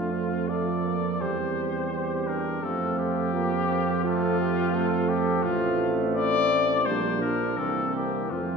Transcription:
Already playing: tuba F2, trombone A3, french horn D4, trumpet F4, flugelhorn F4
0.11 french horn C4
0.48 trombone F3, french horn A3, flugelhorn A4, trumpet D5
0.85 french horn A#3
1.21 tuba E2, trombone G3, french horn C4, flugelhorn G4, trumpet C5
1.92 french horn C4, flugelhorn G4
2.27 french horn D4, trumpet A#4
2.63 tuba F2, trombone A3, french horn C4, flugelhorn F4, trumpet A4
2.98 trumpet G4
3.33 trombone A#3, french horn C4, flugelhorn F4
3.70 trombone C4
4.04 french horn A3, trumpet F4, flugelhorn A4
4.39 flugelhorn G4
4.74 trombone A3, french horn C4, flugelhorn A4
5.08 trumpet G4
5.43 tuba A1, trombone A3, french horn C4, trumpet F4, flugelhorn F4
6.16 flugelhorn E4, trumpet D5
6.85 tuba A#1, trombone G3, french horn A#3, flugelhorn D4, trumpet C5
7.21 trombone F3, trumpet A#4
7.57 tuba C2, trombone E3, french horn A#3, flugelhorn C4, trumpet A4
7.94 trumpet G4
8.31 tuba F2, trombone F3, french horn A3, flugelhorn C4, trumpet F4

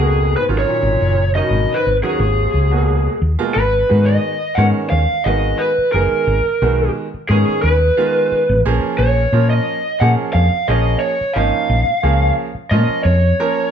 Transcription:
Already playing: fingered electric bass C#2, bass clarinet F2, lead electric guitar G#4
0.00 grand piano B2 G#3 A#3 F#4
0.37 bass clarinet G#2, lead electric guitar B4
0.49 fingered electric bass G#1, grand piano D#3 F#3 C#4 F4
0.58 lead electric guitar C#5
0.63 bass clarinet A#2
0.83 fingered electric bass G#1
1.01 fingered electric bass F#1
1.35 bass clarinet B2, grand piano D#3 F#3 C#4 D#4, lead electric guitar D#5
1.51 fingered electric bass G#1
1.74 bass clarinet G#2, lead electric guitar B4
1.86 fingered electric bass G#1
2.03 grand piano D#3 F#3 C#4 F#4, lead electric guitar G#4
2.07 bass clarinet D#2
2.20 fingered electric bass G#1
2.54 fingered electric bass C#2
2.71 grand piano B2 G#3 A#3 F#4
3.22 fingered electric bass D#2
3.39 grand piano B2 G#3 A#3 F4
3.54 fingered electric bass G#1, lead electric guitar B4
3.89 fingered electric bass G#2, grand piano D#3 G#3 B3 F#4
4.05 lead electric guitar D#5
4.55 fingered electric bass G#2, grand piano D#3 G#3 B3 C#4, lead electric guitar F#5
4.90 fingered electric bass D#2, lead electric guitar F5
5.24 fingered electric bass G#1, grand piano D#3 G#3 B3 F#4, lead electric guitar D#5
5.58 lead electric guitar B4
5.78 muted fingered electric bass stroke
5.92 fingered electric bass F#1, grand piano D#3 G#3 B3 G#4, lead electric guitar A#4
6.27 fingered electric bass G#1
6.62 fingered electric bass B1, grand piano D#3 G#3 B3 F#4
7.14 muted fingered electric bass stroke
7.29 fingered electric bass G#2, grand piano D#3 G#3 B3 C#4, lead electric guitar G#4
7.48 muted fingered electric bass stroke
7.62 fingered electric bass D#2, lead electric guitar B4
7.97 grand piano D#3 G#3 B3 F4
8.32 muted fingered electric bass stroke
8.49 fingered electric bass A1
8.65 fingered electric bass A#1, grand piano F3 A#3 C#4 G#4
8.98 fingered electric bass A#1, lead electric guitar C#5
9.32 fingered electric bass A#2, grand piano F3 A#3 C#4 F4
9.50 lead electric guitar D#5
10.00 fingered electric bass A#2, grand piano F3 A#3 C#4 G#4, lead electric guitar F#5
10.33 fingered electric bass F2, lead electric guitar F5
10.53 muted fingered electric bass stroke
10.68 fingered electric bass A#1, grand piano F3 A#3 C#4 G#4, lead electric guitar D#5
10.99 lead electric guitar C#5
11.21 muted fingered electric bass stroke
11.34 fingered electric bass G#1, grand piano F3 A#3 C#4 D#4, lead electric guitar F5
11.54 muted fingered electric bass stroke
11.69 fingered electric bass A#1
11.88 muted fingered electric bass stroke
12.03 fingered electric bass C#2, grand piano F3 A#3 C#4 G#4
12.55 muted fingered electric bass stroke
12.71 fingered electric bass A#2, grand piano F3 A#3 C#4 F4, lead electric guitar D#5
12.89 muted fingered electric bass stroke
13.04 fingered electric bass F2, lead electric guitar C#5
13.40 grand piano F3 A#3 C#4 A#4

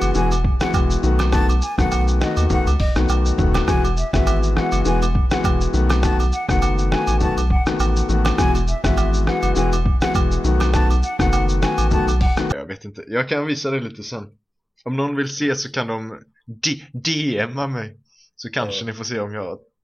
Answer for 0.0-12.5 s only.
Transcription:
Already playing: grand piano E3 G#3 B3 F#4, flute F#5
0.01 sub bass F#1, high agogo, shaker
0.14 sub bass E1, grand piano E3 G#3 B3 F#4, flute G#5, shaker
0.31 high agogo, shaker
0.45 kick
0.60 grand piano E3 G#3 B3 F#4, flute F#5, cross-stick, shaker
0.73 sub bass E1, kick, high agogo, low woodblock, shaker
0.90 shaker
1.03 sub bass B1, grand piano D#3 A3 B3 F#4, shaker
1.19 cross-stick, high agogo, shaker
1.32 grand piano D#3 A3 B3 F#4, flute A5, kick, cross-stick, shaker
1.49 high agogo, shaker
1.62 flute G#5, shaker
1.78 sub bass B1, grand piano D#3 A3 B3 F#4, flute F#5, kick, cross-stick, shaker
1.91 high agogo, low woodblock, shaker
2.08 shaker
2.20 grand piano D#3 A3 B3 F#4, flute D#5, cross-stick, shaker
2.37 sub bass D#2, high agogo, shaker
2.50 grand piano D#3 A3 B3 F#4, flute F#5, kick, shaker
2.66 sub bass C#2, high agogo, shaker
2.80 flute D#5, kick, open hi-hat
2.95 sub bass B1, grand piano D#3 A3 B3 F#4, cross-stick, shaker
3.09 sub bass B1, high agogo, low woodblock, shaker
3.26 shaker
3.38 sub bass D#1, grand piano D#3 A3 B3 F#4, kick, mid tom, shaker
3.54 cross-stick, high agogo, shaker
3.68 sub bass E1, grand piano E3 G#3 B3 F#4, flute G#5, kick, cross-stick, shaker
3.84 high agogo, shaker
3.97 flute E5, shaker
4.13 sub bass G#1, grand piano E3 G#3 B3 F#4, flute E5, kick, cross-stick, shaker
4.27 high agogo, low woodblock, shaker
4.43 shaker
4.56 grand piano E3 G#3 B3 F#4, flute F#5, cross-stick
4.72 sub bass F#1, high agogo, shaker
4.85 sub bass E1, grand piano E3 G#3 B3 F#4, flute G#5, shaker
5.02 high agogo, shaker
5.15 kick
5.31 grand piano E3 G#3 B3 F#4, flute F#5, cross-stick, shaker
5.44 sub bass E1, kick, high agogo, low woodblock, shaker
5.61 shaker
5.73 sub bass B1, grand piano D#3 A3 B3 F#4, shaker
5.90 cross-stick, high agogo, shaker
6.03 grand piano D#3 A3 B3 F#4, flute A5, kick, cross-stick, shaker
6.20 high agogo, shaker
6.32 flute F#5, shaker
6.48 sub bass F#1, grand piano D#3 A3 B3 F#4, flute F#5, kick, cross-stick, shaker
6.62 high agogo, low woodblock, shaker
6.78 shaker
6.91 grand piano D#3 A3 B3 F#4, flute G#5, cross-stick
7.07 sub bass A1, high agogo, shaker
7.20 sub bass B1, grand piano D#3 A3 B3 F#4, flute A5, kick, shaker
7.37 high agogo, shaker
7.50 flute F#5, kick
7.66 grand piano D#3 A3 B3 F#4, cross-stick, shaker
7.79 sub bass A1, high agogo, low woodblock, shaker
7.96 shaker
8.09 sub bass A1, grand piano D#3 A3 B3 F#4, shaker
8.25 cross-stick, high agogo, shaker
8.38 sub bass E1, grand piano E3 G#3 B3 F#4, flute G#5, kick, cross-stick, shaker
8.55 high agogo, shaker
8.68 flute E5, shaker
8.84 sub bass G#1, grand piano E3 G#3 B3 F#4, flute E5, kick, cross-stick, shaker
8.97 high agogo, low woodblock, shaker
9.14 shaker
9.26 grand piano E3 G#3 B3 F#4, flute F#5, cross-stick
9.42 sub bass F#1, high agogo, shaker
9.56 sub bass E1, grand piano E3 G#3 B3 F#4, flute G#5, shaker
9.72 high agogo, shaker
9.86 kick
10.01 grand piano E3 G#3 B3 F#4, flute F#5, cross-stick, shaker
10.14 sub bass E1, kick, high agogo, low woodblock, shaker
10.31 shaker
10.44 sub bass B1, grand piano D#3 A3 B3 F#4, shaker
10.60 cross-stick, high agogo, shaker
10.73 grand piano D#3 A3 B3 F#4, flute A5, kick, cross-stick, shaker
10.90 high agogo, shaker
11.03 flute F#5, shaker
11.19 sub bass F#1, grand piano D#3 A3 B3 F#4, flute F#5, kick, cross-stick, shaker
11.32 high agogo, low woodblock, shaker
11.49 shaker
11.62 grand piano D#3 A3 B3 F#4, flute G#5, cross-stick, shaker
11.78 sub bass A1, high agogo, shaker
11.91 sub bass B1, grand piano D#3 A3 B3 F#4, flute A5, kick, shaker
12.08 high agogo, shaker
12.21 flute F#5, kick, open hi-hat
12.36 grand piano D#3 A3 B3 F#4, cross-stick, shaker

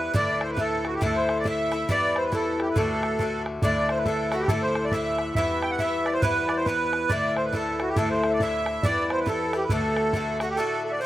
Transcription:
Already playing: upright bass E2, bouzouki G2 E3 B3 E4, accordion B4, flute B4, harp B4 D5 E5 F#5
0.14 upright bass D2, bouzouki A2 D3 A3 E4, flute D5, accordion D5, harp D5, bodhran
0.41 flute C5, harp C5, accordion C5, bodhran
0.50 harp B4, flute B4, accordion B4
0.56 bouzouki A2 D3 A3 E4, harp A4, flute A4, accordion A4, bodhran
0.85 harp F#4, flute F#4, accordion F#4, bodhran
0.94 harp G4, flute G4, accordion G4
1.01 upright bass D2, bouzouki A2 D3 A3 E4, harp A4, flute A4, accordion A4, bodhran
1.15 harp C5, flute C5, accordion C5
1.29 bodhran
1.37 harp D5, flute D5, accordion D5
1.44 bouzouki A2 D3 A3 E4, harp E5, flute E5, bodhran
1.48 accordion E5
1.72 bouzouki D3 A3 E4, bodhran
1.85 bouzouki G2, flute E5, bodhran
1.89 upright bass E2, bouzouki E3 B3 E4, flute D5, harp D5, accordion D5
2.15 flute C5, harp C5, accordion C5, bodhran
2.24 flute B4, harp B4, accordion B4
2.32 bouzouki G2 E3 B3 E4, flute A4, harp A4, accordion A4, bodhran
2.60 flute G4, harp G4, accordion G4, bodhran
2.67 flute B4, harp B4, accordion B4
2.74 upright bass D2, bouzouki A2 D3 A3 F#4, flute A4, harp A4, accordion A4, bodhran
3.03 bodhran
3.19 bouzouki A2 D3 A3 F#4, bodhran
3.46 bodhran
3.61 upright bass D2, bouzouki A2 D3 A3 E4, flute D5, accordion D5, harp D5, bodhran
3.89 flute C5, harp C5, accordion C5, bodhran
3.97 harp B4, accordion B4, flute B4
4.05 bouzouki A2 D3 A3 E4, harp A4, flute A4, accordion A4, bodhran
4.32 bouzouki D3 A3 E4, flute F#4, harp F#4, accordion F#4, bodhran
4.41 harp G4, accordion G4
4.48 upright bass D2, bouzouki A2 D3 A3 E4, accordion A4, flute A4, harp A4, bodhran
4.62 harp C5, accordion C5, flute C5
4.75 bodhran
4.84 accordion D5, flute D5
4.92 bouzouki A2 D3 A3, accordion E5, flute E5, harp E5, bodhran
4.96 bouzouki E4
5.18 harp F#5, bodhran
5.35 upright bass E2, bouzouki G2 E3 B3 E4, flute E5, accordion E5, harp E5, bodhran
5.63 accordion G5, harp G5, bodhran
5.71 accordion F#5, flute F#5, harp F#5
5.79 bouzouki G2 E3 B3 E4, accordion E5, harp E5, flute E5, bodhran
6.05 accordion D5, flute D5, harp D5, bodhran
6.13 accordion C5, flute C5, harp C5
6.22 upright bass E2, bouzouki G2 E3 B3 E4, accordion B4, flute B4, harp B4, bodhran
6.48 accordion D5, flute D5, harp D5, bodhran
6.57 accordion C5, flute C5, harp C5
6.65 bouzouki G2 E3 B3 E4, accordion B4, flute B4, harp B4, bodhran
6.93 bodhran
7.09 upright bass D2, bouzouki A2 D3 A3 E4, accordion D5, flute D5, harp D5, bodhran
7.37 accordion C5, flute C5, harp C5, bodhran
7.45 harp B4, accordion B4, flute B4
7.53 bouzouki A2 D3 A3 E4, harp A4, flute A4, accordion A4, bodhran
7.80 harp F#4, accordion F#4, bodhran
7.88 harp G4, flute G4, accordion G4
7.96 upright bass D2, bouzouki A2 D3 A3 E4, harp A4, accordion A4, flute A4, bodhran
8.10 flute C5, harp C5, accordion C5
8.24 bodhran
8.31 flute D5, harp D5, accordion D5 E5
8.39 bouzouki A2 D3 A3, flute E5, harp E5, accordion E5, bodhran
8.43 bouzouki E4
8.66 bodhran
8.83 upright bass E2, bouzouki G2 E3 B3 E4, flute D5, accordion D5, harp D5, bodhran
9.10 flute C5, harp C5, accordion C5, bodhran
9.19 harp B4, accordion B4
9.26 bouzouki G2 E3 B3 E4, flute A4, harp A4, accordion A4, bodhran
9.53 bouzouki E3 B3 E4, flute G4, harp G4, accordion G4, bodhran
9.61 flute B4, harp B4, accordion B4
9.69 upright bass D2, bouzouki A2 D3 A3 F#4, flute A4, harp A4, accordion A4, bodhran
9.97 bodhran
10.13 bouzouki A2 D3 A3 F#4, bodhran
10.40 bouzouki A3 F#4, accordion F#4, bodhran
10.44 bouzouki D3
10.50 accordion G4
10.56 bouzouki A2 D3 A3 F#4, accordion A4
10.84 accordion A4
10.90 accordion D5 E5
11.00 bouzouki A2 D3, accordion C5

